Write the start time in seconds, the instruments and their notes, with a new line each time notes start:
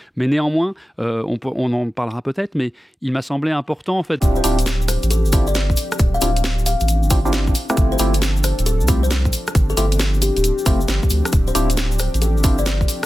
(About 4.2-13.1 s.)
Already playing: synth stab C4 D4 E4 F4 G4
4.22 sub bass D1, analog synth pad F3 C4 D4 G4, kick, closed hi-hat, shaker
4.36 kalimba C5, shaker
4.44 sub bass D1, synth stab C4 D4 E4 F4 G4, open hi-hat, shaker
4.59 closed hi-hat, shaker
4.66 snare, closed hi-hat, shaker
4.81 shaker
4.88 kalimba C5, cross-stick, open hi-hat, shaker
5.03 sub bass A1, closed hi-hat, shaker
5.11 kalimba A4, closed hi-hat, shaker
5.25 sub bass G1, shaker
5.32 synth stab C4 D4 E4 F4 G4, kick, open hi-hat, shaker
5.47 kalimba D5, shaker
5.55 kalimba D5, snare, closed hi-hat, shaker
5.70 kick, shaker
5.76 open hi-hat, shaker
5.92 cross-stick, closed hi-hat, shaker
5.99 sub bass D1, kick, closed hi-hat, shaker
6.14 kalimba F5, shaker
6.21 sub bass D1, synth stab C4 D4 E4 F4 G4, kalimba F5, open hi-hat, shaker
6.36 closed hi-hat, shaker
6.44 snare, closed hi-hat, shaker
6.59 shaker
6.66 kalimba F5, open hi-hat, shaker
6.80 sub bass A1, closed hi-hat, shaker
6.88 closed hi-hat, shaker
7.03 sub bass G1, shaker
7.10 synth stab C4 D4 E4 F4 G4, kick, open hi-hat, shaker
7.25 synth stab C4 D4 E4 F4 G4, shaker
7.33 snare, closed hi-hat, shaker
7.47 kick, shaker
7.55 analog synth pad A4, open hi-hat, shaker
7.69 synth stab A3 C4 E4 F4 G4, cross-stick, closed hi-hat, shaker
7.77 sub bass G1, kick, closed hi-hat, shaker
7.92 kalimba C5, shaker
7.99 sub bass G1, synth stab A3 C4 E4 F4 G4, open hi-hat, shaker
8.14 closed hi-hat, shaker
8.22 snare, closed hi-hat, shaker
8.36 shaker
8.44 kalimba C5, cross-stick, open hi-hat, shaker
8.59 sub bass D1, closed hi-hat, shaker
8.66 kalimba A4, closed hi-hat, shaker
8.81 sub bass C2, shaker
8.88 synth stab A3 C4 E4 F4 G4, kick, open hi-hat, shaker
9.03 kalimba C5, shaker
9.11 snare, closed hi-hat, shaker
9.25 kick, shaker
9.32 analog synth pad G4, open hi-hat, shaker
9.47 cross-stick, closed hi-hat, shaker
9.55 sub bass G1, kick, closed hi-hat, shaker
9.70 kalimba A4, shaker
9.77 sub bass G1, synth stab A3 C4 E4 F4 G4, kalimba A4, open hi-hat, shaker
9.92 closed hi-hat, shaker
9.99 snare, closed hi-hat, shaker
10.14 shaker
10.22 kalimba G4, open hi-hat, shaker
10.36 sub bass D1, kalimba G4, closed hi-hat, shaker
10.44 closed hi-hat, shaker
10.58 shaker
10.66 sub bass F1, synth stab A3 C4 E4 F4 G4, kick, open hi-hat, shaker
10.80 shaker
10.88 sub bass G1, snare, closed hi-hat, shaker
11.03 kick, shaker
11.10 sub bass D2, open hi-hat, shaker
11.25 cross-stick, closed hi-hat, shaker
11.32 sub bass D1, kick, closed hi-hat, shaker
11.47 kalimba C5, shaker
11.55 sub bass D1, synth stab C4 D4 E4 F4 G4, open hi-hat, shaker
11.70 closed hi-hat, shaker
11.77 snare, closed hi-hat, shaker
11.91 shaker
11.99 kalimba C5, cross-stick, open hi-hat, shaker
12.14 sub bass A1, closed hi-hat, shaker
12.22 kalimba A4, closed hi-hat, shaker
12.36 sub bass G1, shaker
12.44 synth stab C4 D4 E4 F4 G4, kick, open hi-hat, shaker
12.58 kalimba D5, shaker
12.66 kalimba D5, snare, closed hi-hat, shaker
12.81 kick, shaker
12.88 open hi-hat, shaker